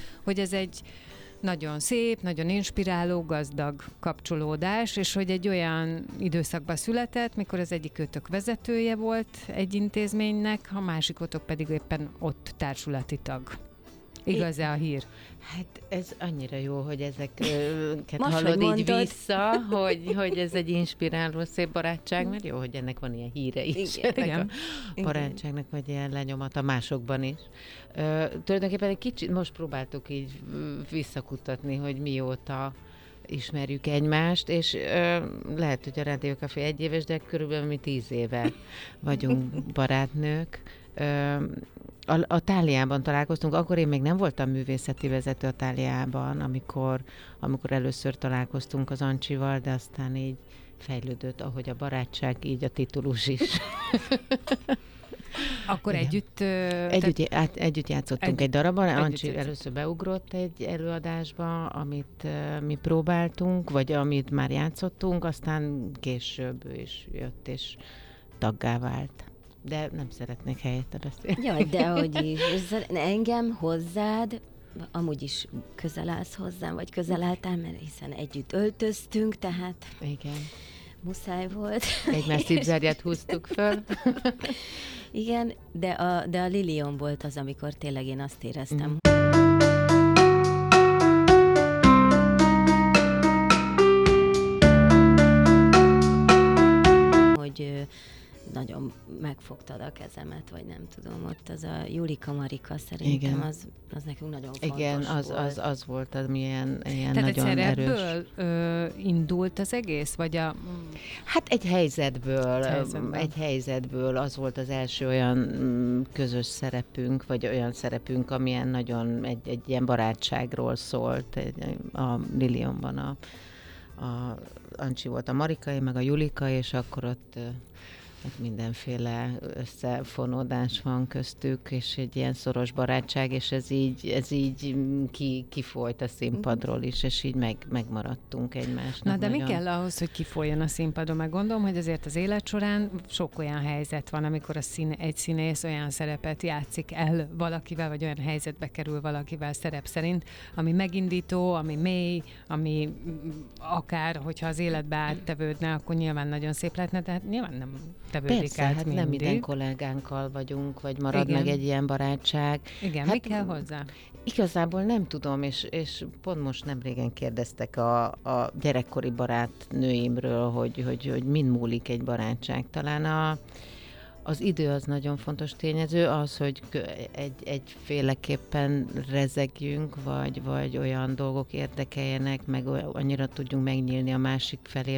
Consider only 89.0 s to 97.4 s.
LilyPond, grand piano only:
\new Staff \with { instrumentName = "Grand piano" } { \time 5/4 \key c \lydian \tempo 4 = 108 d'8 e'8 d'8 e'8 fis'4 fis'8 e'8 fis'8 d'8 | c'8 d'8 ees'8 ees'8 d'8 ees'4 g'8 g'4 | d'8 e'8 d'8 e'8 fis'4 fis'8 e'8 fis'8 e'8 | }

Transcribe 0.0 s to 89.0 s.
hogy ez egy nagyon szép, nagyon inspiráló, gazdag kapcsolódás, és hogy egy olyan időszakban született, mikor az egyik őtök vezetője volt egy intézménynek, a másikotok pedig éppen ott társulati tag. Igaz-e a hír? Hát ez annyira jó, hogy ezeket Most, hallod hogy így mondod. vissza, hogy, hogy ez egy inspiráló szép barátság, mert jó, hogy ennek van ilyen híre is. Igen. Igen. a barátságnak, vagy ilyen lenyomata másokban is. Ö, tulajdonképpen egy kicsit most próbáltuk így visszakutatni, hogy mióta ismerjük egymást, és ö, lehet, hogy a Rádió Café egy éves, de körülbelül mi tíz éve vagyunk barátnők. Ö, a, a Táliában találkoztunk, akkor én még nem voltam művészeti vezető a Táliában, amikor, amikor először találkoztunk az Ancsival, de aztán így fejlődött, ahogy a barátság, így a titulus is. Akkor Igen. együtt... Együtt, át, együtt játszottunk Egy- egy, darabban, együtt Ancsi játszottunk. először beugrott egy előadásba, amit uh, mi próbáltunk, vagy amit már játszottunk, aztán később is jött, és taggá vált. De nem szeretnék helyette beszélni. Jaj, de hogy is. Engem hozzád, amúgy is közel állsz hozzám, vagy közel álltál, mert hiszen együtt öltöztünk, tehát Igen. muszáj volt. Egymás cipzárját húztuk föl. Igen, de a, de a Lilion volt az, amikor tényleg én azt éreztem, Mhm.